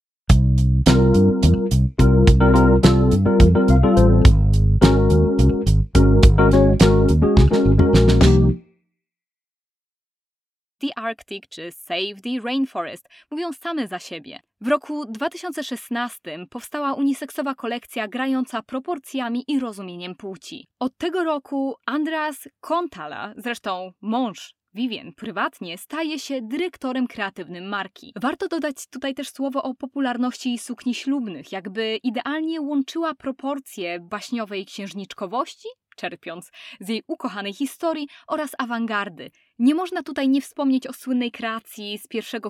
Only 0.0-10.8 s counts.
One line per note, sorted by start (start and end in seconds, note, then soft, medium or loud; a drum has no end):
0.29 0.80 C2 medium
0.29 kick medium
0.29 closed hi-hat medium
0.58 closed hi-hat soft
0.86 1.11 C2 medium
0.86 1.65 G3 medium
0.86 1.65 C4 medium
0.86 1.65 F4 medium
0.86 1.65 A#4 medium
0.86 snare medium
0.86 closed hi-hat medium
1.14 1.27 G2 medium
1.14 closed hi-hat medium
1.29 muted fretless electric bass stroke soft
1.43 1.55 F2 medium
1.43 closed hi-hat medium
1.57 muted fretless electric bass stroke soft
1.71 1.84 C2 medium
1.71 closed hi-hat medium
1.99 2.24 C2 medium
1.99 2.28 G3 medium
1.99 2.28 C4 medium
1.99 2.28 F4 medium
1.99 2.29 A#4 medium
1.99 kick medium
1.99 closed hi-hat medium
2.27 2.77 C2 medium
2.27 kick loud
2.27 closed hi-hat medium
2.41 2.51 G3 medium
2.41 2.51 C4 medium
2.41 2.51 F4 medium
2.41 2.51 A#4 loud
2.54 2.75 G3 medium
2.54 2.75 C4 medium
2.54 2.74 F4 medium
2.54 2.74 A#4 medium
2.54 closed hi-hat medium
2.83 3.09 C2 medium
2.83 3.13 G3 medium
2.83 3.13 C4 medium
2.83 3.13 F4 medium
2.83 3.13 A4 medium
2.83 snare loud
2.83 closed hi-hat medium
3.11 3.25 G2 medium
3.11 closed hi-hat medium
3.25 3.46 G3 medium
3.25 3.46 C4 medium
3.25 3.46 F4 medium
3.25 3.46 A#4 medium
3.25 muted fretless electric bass stroke soft
3.40 3.53 F2 medium
3.40 kick medium
3.40 closed hi-hat medium
3.54 3.75 G3 medium
3.54 3.75 C4 medium
3.54 3.75 F4 medium
3.54 3.75 A#4 medium
3.54 muted fretless electric bass stroke soft
3.68 3.81 C2 medium
3.68 3.96 F5 medium
3.68 closed hi-hat medium
3.83 4.26 G3 medium
3.83 4.26 C4 medium
3.83 4.26 F4 medium
3.83 4.26 A4 medium
3.96 4.22 A1 medium
3.96 4.23 C5 medium
3.96 closed hi-hat medium
4.25 4.75 G#1 medium
4.25 kick loud
4.25 closed hi-hat medium
4.54 closed hi-hat medium
4.81 5.07 G#1 medium
4.81 5.60 G#3 medium
4.81 5.60 C#4 medium
4.81 5.60 F#4 medium
4.81 5.60 A#4 medium
4.81 snare loud
4.81 closed hi-hat medium
5.10 5.23 D#2 medium
5.10 closed hi-hat medium
5.24 muted fretless electric bass stroke soft
5.38 5.51 C#2 medium
5.38 closed hi-hat medium
5.53 muted fretless electric bass stroke soft
5.66 5.79 G#1 medium
5.66 closed hi-hat medium
5.95 6.20 G#1 medium
5.95 6.25 G#3 medium
5.95 6.25 C#4 medium
5.95 6.25 F#4 medium
5.95 6.25 A#4 medium
5.95 kick medium
5.95 closed hi-hat medium
6.23 6.73 G#1 medium
6.23 kick loud
6.23 closed hi-hat medium
6.38 6.48 G#3 medium
6.38 6.48 C#4 medium
6.38 6.48 F#4 medium
6.38 6.48 A#4 loud
6.51 6.72 G#3 medium
6.51 6.72 C#4 medium
6.51 6.72 F#4 medium
6.51 6.72 C#5 medium
6.51 snare soft
6.51 closed hi-hat medium
6.80 7.05 G#1 medium
6.80 7.10 G#3 medium
6.80 7.10 C#4 medium
6.80 7.11 F#4 medium
6.80 7.10 A#4 medium
6.80 snare loud
6.80 closed hi-hat medium
7.09 7.21 D#2 medium
7.09 closed hi-hat medium
7.22 7.42 G#3 medium
7.22 7.42 C#4 medium
7.22 7.42 F#4 medium
7.22 7.42 G#4 medium
7.22 muted fretless electric bass stroke soft
7.37 7.49 C#2 medium
7.37 kick medium
7.37 snare soft
7.51 7.71 G#3 medium
7.51 7.70 C#4 medium
7.51 7.71 F#4 medium
7.51 7.71 A#4 medium
7.51 muted fretless electric bass stroke soft
7.51 snare soft
7.65 7.77 G#1 medium
7.78 8.21 G#3 medium
7.78 8.21 C#4 medium
7.78 8.21 F#4 medium
7.78 8.22 A#4 medium
7.78 mid tom medium
7.93 8.18 A#1 medium
7.93 snare medium
8.08 snare medium
8.21 8.48 C2 medium
8.21 8.48 F3 medium
8.21 8.48 A#3 medium
8.21 8.48 D#4 medium
8.21 8.48 G4 medium
8.21 snare medium
8.21 floor tom medium
8.21 splash medium